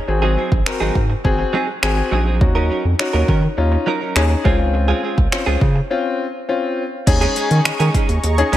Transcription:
0.08 G#1 C4 F#4 G#4, muted clean electric guitar stroke
0.22 F#3 C4 D#4 G#4
0.37 F#3 C4 D#4 G#4
0.52 A#1, kick
0.66 C4 F#4 A#4, finger snap, muted clean electric guitar stroke
0.80 G#1 F#3 C4 D#4 G#4
0.95 G#2, muted clean electric guitar stroke, kick
1.10 muted clean electric guitar stroke
1.24 G#1 C4 F#4 G#4, muted clean electric guitar stroke, kick
1.39 muted clean electric guitar stroke
1.53 F#3 C4 D#4 G#4
1.68 muted clean electric guitar stroke
1.82 G#1 C4 F#4 G#4, finger snap, muted clean electric guitar stroke
1.97 muted clean electric guitar stroke
2.11 A#1 F#3 C4 D#4 G#4
2.26 F#3 C4 D#4 G#4
2.41 D#2 C#4 D#4 F#4, muted clean electric guitar stroke, kick
2.55 F#3 C#4 D#4 A#4
2.70 F#3 C#4 D#4 A#4
2.85 F2
2.99 C#4 D#4 F#4, finger snap, muted clean electric guitar stroke
3.13 D#2 F#3 C#4 D#4 A#4
3.28 D#3 F#3 C#4 D#4 A#4, kick
3.43 muted clean electric guitar stroke
3.57 D#2 C#4 D#4 F4, muted clean electric guitar stroke
3.72 muted clean electric guitar stroke
3.86 F#3 C#4 D#4 A#4
4.01 F#3 C#4 D#4 A#4
4.16 D#2 C#4 D#4 G#4, finger snap
4.30 muted clean electric guitar stroke
4.44 C#2 G#3 C4 C#4 F4 G#4, kick
4.59 muted clean electric guitar stroke
4.74 muted clean electric guitar stroke
4.88 G#3 C4 F4 G#4
5.03 G#3 C4 F4 G#4
5.17 C#2, muted clean electric guitar stroke, kick
5.32 C4 C#4 F4, finger snap, muted clean electric guitar stroke
5.46 C#2 G#3 C4 F4 G#4
5.61 C#3, muted clean electric guitar stroke, kick
5.76 muted clean electric guitar stroke
5.90 C4 C#4 F4
6.49 C4 C#4 F4
7.07 D#2 C#4 D#4 G#4 D#5 A#5 C#6, muted clean electric guitar stroke, kick, closed hi-hat, crash
7.21 G#3 C#4 D#4 G#4, closed hi-hat
7.36 G#3 C#4 D#4 G#4, closed hi-hat
7.50 D#3, muted clean electric guitar stroke, closed hi-hat
7.65 D#3, finger snap, muted clean electric guitar stroke, closed hi-hat
7.79 D#3 G#3 C#4 D#4 G#4, closed hi-hat
7.94 G#3 C#4 D#4 G#4, kick, closed hi-hat
8.09 D#2, muted clean electric guitar stroke, closed hi-hat
8.23 D#2, muted clean electric guitar stroke, closed hi-hat
8.38 C#4 D#4 G#4, muted clean electric guitar stroke, closed hi-hat
8.52 C#2 G#3 C#4 D#4 G#4, closed hi-hat

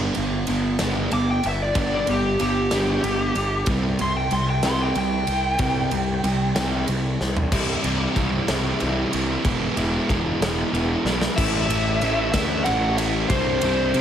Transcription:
Already playing: G3 B3 D4
0.15 G1 G3 B3, ride
0.47 G1 G3 B3, ride
0.79 G1 G3 B3 D4, snare, ride
1.11 G1 G3 B3 D6, ride
1.31 G5
1.43 G1 E5, ride
1.62 D5
1.75 G1 G3 B3 D4 D5, kick, ride
1.95 D5
2.07 G1 G3 B3 G4, ride
2.39 G1 G3 B3 G4, ride
2.71 G1 G3 B3 D4, snare, ride
3.03 G1 G3 B3, ride
3.35 G1, ride
3.66 C2 C3 G3 C4, kick, ride
3.99 C2 C3 G3 C6, ride
4.16 G5
4.31 C2 C3 G3 C6, ride
4.50 G5
4.63 C2 C3 G3 C4 C6, snare, ride
4.82 G5
4.95 C2 C3 G3 G5, ride
5.27 C2, ride
5.59 C2 C3 G3 C4, kick, ride
5.91 C2 C3 G3, ride
6.24 C2 C3 G3, ride
6.55 C2 C3 G3 C4, snare, ride
6.87 C2 C3 G3, ride
7.20 C2, snare
7.37 floor tom
7.52 C2 C3 E3 G3 C4 E4, kick, crash
7.83 C2 C3 E3 G3 C4 E4, ride
8.16 C2 C3 E3 G3 C4 E4, kick, ride
8.48 C2 C3 E3 G3 C4 E4, snare, ride
8.80 C2 C3 E3 G3 C4 E4, ride
9.11 C2 C3 E3 G3 C4 E4, ride
9.44 E1 E3 G#3 B3 E4, kick, ride
9.77 E1 E3 G#3 B3 E4, ride
10.09 E1 E3 G#3 B3 E4, kick, ride
10.41 E1 E3 G#3 B3 E4, snare, ride
10.73 E1 E3 G#3 B3 E4, ride
11.04 B1 E3 G#3 B3 E4, snare
11.21 snare
11.36 A1 A2 E3 A3 C#4 E4 E5, kick, crash
11.69 A1 A3 C#4 E4, ride
12.01 A1 E3 A3 C#4 E4, ride
12.32 D2 A3 C#4 E4 E5, kick, snare, ride
12.64 A1 E3 A3 C#4 E4 F#5, ride
12.97 A3 C#4 E4 E5, ride
13.28 C2 C3 G3 C4 D4 C5, kick, ride
13.61 C2 G3 C4 D4, ride
13.94 C3 G3 C4 D4, ride

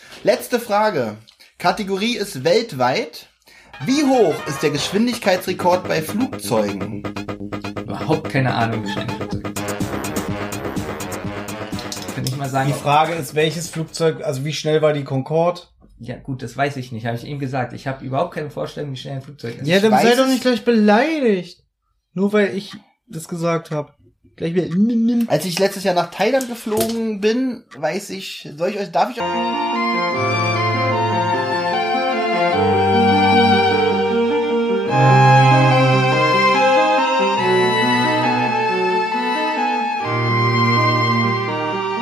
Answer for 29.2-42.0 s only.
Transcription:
Already playing: F3 F4 A#5
29.33 A#3
29.53 D4
29.72 A#3 C6
29.93 F3
30.13 A2 C3 F4 D6
30.33 F3
30.55 A3 C6
30.73 C4
30.93 A3 A#5
31.12 F3
31.33 C3 A5
31.53 F3
31.72 A3 G5
31.94 C4
32.12 A3 F5
32.33 F3
32.52 G2 D3 A#4 G5
32.72 G3
32.92 A#3
33.12 D4
33.32 A#3
33.52 G3
33.71 D3
33.91 G3
34.10 A#3
34.30 D4
34.50 A#3
34.69 G3
34.89 C3 D#3 C5 G#5
35.09 G3
35.30 C4
35.51 D#4
35.71 C4 G5
35.92 G3
36.11 D#3 C6
36.32 G3
36.54 C4 G#5
36.76 D#4
36.98 C4 A#5
37.19 G3
37.38 B2 F#3 A4 B5
37.62 A3
37.81 B3
38.04 D#4
38.23 B3 G#5
38.47 A3
38.67 F#3 A5
38.92 A3
39.11 B3 B5
39.35 D#4
39.57 B3 G#5
39.80 A3
40.04 A#2 D#3 G4 C6
40.28 G3
40.53 A#3
40.76 D#4
41.00 A#3
41.23 G3
41.47 D#3 A#5
41.72 G3
41.97 A#3

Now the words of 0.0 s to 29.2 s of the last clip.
Letzte Frage. Kategorie ist weltweit. Wie hoch ist der Geschwindigkeitsrekord bei Flugzeugen? überhaupt keine Ahnung, wie schnell ein Flugzeug ist. Kann ich mal sagen, Die Frage ist, welches Flugzeug, also wie schnell war die Concorde? ja gut, das weiß ich nicht, habe ich eben gesagt. Ich habe überhaupt keine Vorstellung, wie schnell ein Flugzeug ist. Ja, dann sei doch nicht gleich beleidigt. Nur weil ich das gesagt habe. Gleich wieder. Als ich letztes Jahr nach Thailand geflogen bin, weiß ich, soll ich euch, darf ich